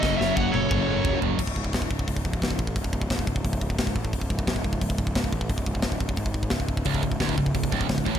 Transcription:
<<
  \new Staff \with { instrumentName = "Lead electric guitar" } { \time 4/4 \key fis \dorian \tempo 4 = 175 dis''8 e''8 fis''8 cis''2 r8 | r1 | r1 | r1 |
r1 | r1 | }
  \new Staff \with { instrumentName = "Lead electric guitar" } { \time 4/4 \key fis \dorian a'8 cis''8 cis''8 a'2 r8 | r1 | r1 | r1 |
r1 | r1 | }
  \new Staff \with { instrumentName = "Distorted electric guitar" } { \clef bass \time 4/4 \key fis \dorian <fis, cis fis>2 <fis, cis fis>2 | r1 | r1 | r1 |
r1 | cis,8 cis,8 d,8 cis,8 cis,8 cis,8 cis,8 a,8 | }
  \new Staff \with { instrumentName = "Distorted electric guitar" } { \clef bass \time 4/4 \key fis \dorian <fis, cis fis>1 | r1 | r1 | r1 |
r1 | cis,8 cis,8 d,8 cis,8 cis,8 cis,8 cis,8 a,8 | }
  \new Staff \with { instrumentName = "Picked electric bass" } { \clef bass \time 4/4 \key fis \dorian fis,,8 fis,,8 fis,,8 fis,,8 fis,,8 fis,,8 fis,,8 fis,,8 | cis,,8 cis,,8 d,,8 cis,,8 cis,,8 cis,,8 cis,,8 a,,8 | cis,,8 cis,,8 d,,8 cis,,8 cis,,8 cis,,8 cis,,8 a,,8 | cis,,8 cis,,8 d,,8 cis,,8 cis,,8 cis,,8 cis,,8 a,,8 |
cis,,8 cis,,8 d,,8 cis,,8 gis,,4 cis,,4 | cis,,8 cis,,8 d,,8 cis,,8 cis,,8 cis,,8 cis,,8 a,,8 | }
  \new DrumStaff \with { instrumentName = "Drums" } \drummode { \time 4/4 <bd sn>8 sn8 bd8 tommh8 <bd toml>4 <bd tomfh>8 tomfh8 | <cymc bd>16 bd16 bd16 bd16 <hho bd sn>16 bd16 bd16 bd16 <hho bd>16 bd16 bd16 bd16 <hho bd sn>16 bd16 bd16 bd16 | <hho bd>16 bd16 bd16 bd16 <hho bd sn>16 bd16 bd16 bd16 <hho bd>16 bd16 bd16 bd16 <hho bd sn>16 bd16 bd16 bd16 | <hho bd>16 bd16 bd16 bd16 <hho bd sn>16 bd16 bd16 bd16 <hho bd>16 bd16 bd16 bd16 <hho bd sn>16 bd16 bd16 bd16 |
<hho bd>16 bd16 bd16 bd16 <hho bd sn>16 bd16 bd16 bd16 <hho bd>16 bd16 bd16 bd16 <hho bd sn>16 bd16 bd16 bd16 | <hho bd>16 bd16 bd16 bd16 <hho bd sn>16 bd16 bd16 bd16 <hho bd>16 bd16 bd16 bd16 <hho bd sn>16 bd16 bd16 bd16 | }
>>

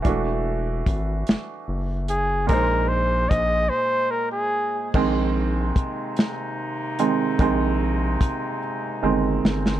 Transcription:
<<
  \new Staff \with { instrumentName = "Flugelhorn" } { \time 6/8 \key bes \minor \tempo 4. = 49 r2 r8 aes'8 | bes'8 c''8 ees''8 c''8 bes'16 aes'8. | r2. | r2. | }
  \new Staff \with { instrumentName = "Woodwind section" } { \time 6/8 \key bes \minor r2. | r2. | <c aes bes ees'>2.~ | <c aes bes ees'>2. | }
  \new Staff \with { instrumentName = "Grand piano" } { \clef bass \time 6/8 \key bes \minor <e a d' fis'>2. | <bes, aes ees' c''>2. | <ees aes c'>4. r4 <ees aes c'>8 | <ees aes c'>4. r8 <ees aes c'>8 r8 | }
  \new Staff \with { instrumentName = "Analog synth bass" } { \clef bass \time 6/8 \key bes \minor e,,4 aes,,8 fis,,8 fis,,4 | bes,,4 bes,,8 r4. | bes,,4 bes,,8 r4. | bes,,4 g,,8 r8 g,,8 g,,8 | }
  \new DrumStaff \with { instrumentName = "Drums" } \drummode { \time 6/8 <hh bd>4 <hh bd>8 <hh sn>4 hh8 | <hh bd>4 <hh bd>8 r4. | <cymc bd>4 <hh bd>8 <hh sn>4 hh8 | <hh bd>4 <hh bd>8 r4 sn16 sn16 | }
>>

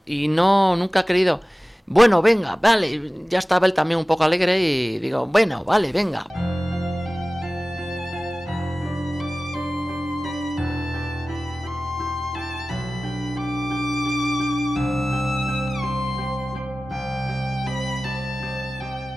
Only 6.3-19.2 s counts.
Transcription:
<<
  \new Staff \with { instrumentName = "Violin" } { \time 6/8 \key c \major \tempo 4. = 56 f''4 g''8 a''4. | b''4 d'''8 c'''4 b''8 | a''4 b''8 c'''4 a''8 | \key c \lydian b''4 d'''2 |
e'''4. c'''4 r8 | g''4 b''8 a''4 g''8 | }
  \new Staff \with { instrumentName = "Harp" } { \time 6/8 \key c \major <f,, f, c'>8 <c' f' f''>8 <c' f' f''>8 <c' f' f''>8 <c' f' f''>8 <c' f' f''>8 | <f,, f,>8 <d' g' d''>8 <d' g' d''>8 <d' g' d''>8 <d' g' d''>8 <d' g' d''>8 | <e,, e,>8 <e' g' g''>8 <e' g' g''>8 <e' g' g''>8 <e' g' g''>8 <e' g' g''>8 | \key c \lydian b,,8 <d' g' g''>8 <d' g' g''>8 <d' g' g''>8 <d' g' g''>8 <d' g' g''>8 |
c,8 <c' g' g''>8 <c' g' g''>8 <c' g' g''>8 <c' g' g''>8 <c' g' g''>8 | c,8 <c' g' ees''>8 <c' g' ees''>8 <c' g' ees''>8 <c' g' ees''>8 <c' g' ees''>8 | }
>>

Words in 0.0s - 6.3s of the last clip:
Y no, nunca ha querido. Bueno, venga, vale. Ya estaba él también un poco alegre y digo, bueno, vale, venga.